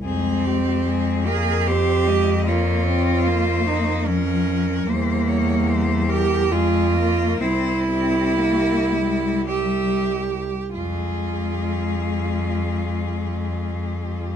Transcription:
cello
0.04 F2 G#3 C4 G#4
0.45 G4
0.86 G#3 G#4
1.26 A#3 G#4 A#4
1.67 C4 G4 C5
2.07 G#3 D#5
2.46 A#3 F4 C#5
2.87 C4
3.27 A#3 C5
3.67 D#4
4.07 F3 C#4 A#4
4.87 E2 G3 A#3 C5
5.29 C#5
5.69 C5
6.09 G4 A#4
6.51 F2 G#3 F4 G#4
6.95 A#3 A#4
7.40 C2 C4 E4 C5
7.88 C4 G4
8.38 A#3
8.92 G#3
9.49 G3 G4 E5
10.74 F2 G#3 F4 G#4

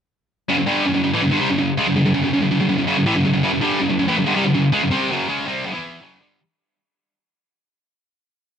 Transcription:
distorted electric guitar
0.49 F#2 C#3
0.58 F#2 C#3
0.66 G2 D3 G3
0.85 F#2 C#3
0.94 F#2 C#3
1.04 F#2 C#3
1.14 A2 E3
1.22 F#2 C#3
1.31 G2 D3
1.40 C3 G3
1.50 F#2 C#3
1.59 F#2 C#3
1.78 C#3 G#3
1.87 F#2 C#3
1.96 F#2 C#3
2.06 F#2 C#3
2.14 F#2 C#3
2.24 F#2 C#3
2.33 F#2 C#3
2.42 F#2 C#3
2.51 F#2 C#3
2.60 F#2 C#3
2.69 F#2 C#3
2.78 F#2 C#3
2.87 F#2 C#3
2.97 F#2 C#3
3.06 A2 E3
3.16 F#2 C#3
3.25 F#2 C#3
3.34 F#2 C#3
3.43 F#2 C#3
3.52 F#2 C#3
3.61 G2 D3 G3
3.80 F#2 C#3
3.90 F#2 C#3
3.99 F#2 C#3
4.08 A2 E3
4.17 F#2 C#3
4.27 G2 D3
4.36 C3 G3
4.45 F#2 C#3
4.55 F#2 C#3
4.72 C#3 G#3
4.83 F#2 C#3
4.91 C3 G3 C4
5.10 F#2 C#3 F#3
5.28 C#3 G#3 C#4
5.47 C3 G3 C4
5.65 F#2 C#3
5.73 E3 B3 E4
6.01 F#2 C#3 F#3
6.20 G2 D3 G3

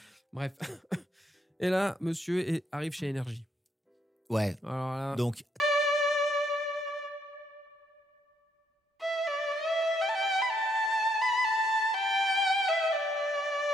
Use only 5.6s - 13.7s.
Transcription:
erhu
Already playing: D5
9.01 E5
9.27 D5
9.52 E5
10.01 G5
10.09 A5
10.15 G5
10.42 B5
10.50 A5
11.21 B5
11.44 A5
11.94 G5
12.68 E5
12.92 D5

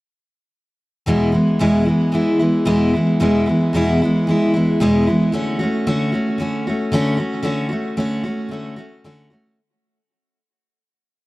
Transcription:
steel-string acoustic guitar
1.06 E2 B2 E3 G#3 B3 E4
1.32 E3 G#3 B3 E4
1.59 E2 B2 E3 G#3 B3 E4
1.85 E3 G#3 B3 E4
2.12 E3 G#3 B3 E4
2.39 E3 G#3 B3 E4
2.65 E2 B2 E3 G#3 B3 E4
2.93 E3 G#3 B3 E4
3.20 E2 B2 E3 G#3 B3 E4
3.46 E3 G#3 B3 E4
3.73 E2 B2 E3 G#3 B3 E4
4.02 E3 G#3 B3 E4
4.27 E3 G#3 B3 E4
4.54 E3 G#3 B3 E4
4.80 E2 B2 E3 G#3 B3 E4
5.07 E3 G#3 B3 E4
5.32 D3 A3 C#4 F#4
5.59 C#4 F#4
5.63 A3
5.87 D3 A3 C#4 F#4
6.12 A3 C#4 F#4
6.38 D3 A3 C#4 F#4
6.67 A3 C#4 F#4
6.92 D3 A3 C#4 F#4
7.17 A3 C#4 F#4
7.43 D3 A3 C#4 F#4
7.69 A3 C#4 F#4
7.97 D3 A3 C#4 F#4
8.23 A3 C#4 F#4
8.49 D3 A3 C#4
8.53 F#4
8.76 A3 C#4 F#4
9.04 D3 A3 C#4 F#4
9.30 A3 C#4 F#4

